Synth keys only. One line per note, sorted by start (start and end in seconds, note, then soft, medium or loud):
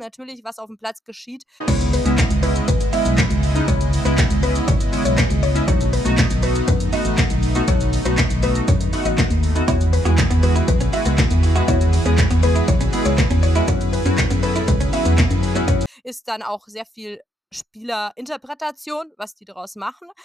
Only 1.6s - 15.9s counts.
1.68 1.88 G#3 medium
1.68 1.88 B3 medium
1.68 1.88 C#4 medium
1.68 1.88 E4 medium
2.05 2.26 G#3 medium
2.05 2.26 B3 medium
2.05 2.26 C#4 medium
2.05 2.26 E4 medium
2.43 2.70 G#3 medium
2.43 2.70 B3 medium
2.43 2.70 C#4 medium
2.43 2.70 E4 medium
2.93 3.27 G#3 medium
2.93 3.27 B3 medium
2.93 3.27 C#4 medium
2.93 3.27 E4 medium
3.55 3.62 G#3 medium
3.55 3.62 B3 medium
3.55 3.62 C#4 medium
3.55 3.62 D#4 medium
3.68 3.88 G#3 medium
3.68 3.88 B3 medium
3.68 3.88 C#4 medium
3.68 3.88 E4 medium
4.05 4.25 G#3 medium
4.05 4.26 B3 medium
4.05 4.26 C#4 medium
4.05 4.26 E4 medium
4.43 4.70 G#3 medium
4.43 4.70 B3 medium
4.43 4.70 C#4 medium
4.43 4.70 E4 medium
4.92 5.26 G#3 medium
4.92 5.26 B3 medium
4.92 5.27 C#4 medium
4.92 5.27 E4 medium
5.55 5.62 G#3 medium
5.55 5.62 B3 medium
5.55 5.62 C#4 medium
5.55 5.62 E4 medium
5.67 5.88 A3 medium
5.67 5.88 B3 medium
5.67 5.88 D#4 medium
5.67 5.88 F#4 medium
6.05 6.25 A3 medium
6.05 6.25 B3 medium
6.05 6.26 D#4 medium
6.05 6.26 F#4 medium
6.42 6.70 A3 medium
6.42 6.70 B3 medium
6.42 6.70 D#4 medium
6.42 6.70 F#4 medium
6.92 7.26 A3 medium
6.92 7.26 B3 medium
6.92 7.27 D#4 medium
6.92 7.27 F#4 medium
7.55 7.62 A3 medium
7.55 7.62 B3 medium
7.55 7.62 D#4 medium
7.55 7.62 F#4 medium
7.68 7.88 A3 medium
7.68 7.88 B3 medium
7.68 7.88 D#4 medium
7.68 7.88 F#4 medium
8.05 8.26 A3 medium
8.05 8.26 B3 medium
8.05 8.26 D#4 medium
8.05 8.26 F#4 medium
8.43 8.70 A3 medium
8.43 8.70 B3 medium
8.43 8.70 D#4 medium
8.43 8.70 F#4 medium
8.93 9.27 A3 medium
8.93 9.27 B3 medium
8.93 9.27 D#4 medium
8.93 9.27 F#4 medium
9.55 9.62 A3 medium
9.55 9.62 B3 medium
9.55 9.62 D#4 medium
9.55 9.62 F#4 medium
9.68 9.88 G#3 medium
9.68 9.88 B3 medium
9.68 9.88 E4 medium
9.68 9.88 F#4 medium
10.05 10.25 G#3 medium
10.05 10.26 B3 medium
10.05 10.26 E4 medium
10.05 10.26 G#4 medium
10.43 10.70 G#3 medium
10.43 10.70 B3 medium
10.43 10.70 E4 medium
10.43 10.70 F#4 medium
10.93 11.26 G#3 medium
10.93 11.26 B3 medium
10.93 11.27 E4 medium
10.93 11.27 F#4 medium
11.55 11.62 G#3 medium
11.55 11.62 B3 medium
11.55 11.62 E4 medium
11.55 11.62 F#4 medium
11.68 11.88 G#3 medium
11.68 11.88 B3 medium
11.68 11.88 E4 medium
11.68 11.88 F#4 medium
12.05 12.26 G#3 medium
12.05 12.26 B3 medium
12.05 12.26 E4 medium
12.05 12.26 G#4 medium
12.43 12.70 G#3 medium
12.43 12.70 B3 medium
12.43 12.70 E4 medium
12.43 12.70 G#4 medium
12.93 13.27 G#3 medium
12.93 13.27 B3 medium
12.93 13.27 E4 medium
12.93 13.27 G#4 medium
13.55 13.62 G#3 medium
13.55 13.62 B3 medium
13.55 13.62 E4 medium
13.55 13.62 F#4 medium
13.68 13.88 B3 medium
13.68 13.88 C#4 medium
13.68 13.88 E4 medium
13.68 13.88 F#4 medium
14.05 14.26 B3 medium
14.05 14.26 C#4 medium
14.05 14.26 E4 medium
14.05 14.26 F#4 medium
14.43 14.70 B3 medium
14.43 14.70 C#4 medium
14.43 14.70 E4 medium
14.43 14.70 A4 medium
14.93 15.27 B3 medium
14.93 15.27 C#4 medium
14.93 15.27 E4 medium
14.93 15.27 F#4 medium
15.55 15.62 B3 medium
15.55 15.62 C#4 medium
15.55 15.62 E4 medium
15.55 15.62 F#4 medium
15.68 15.86 B3 medium
15.68 15.86 C#4 medium
15.68 15.86 E4 medium
15.68 15.86 F#4 medium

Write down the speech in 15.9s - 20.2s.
ist dann auch sehr viel Spielerinterpretation, was die daraus machen.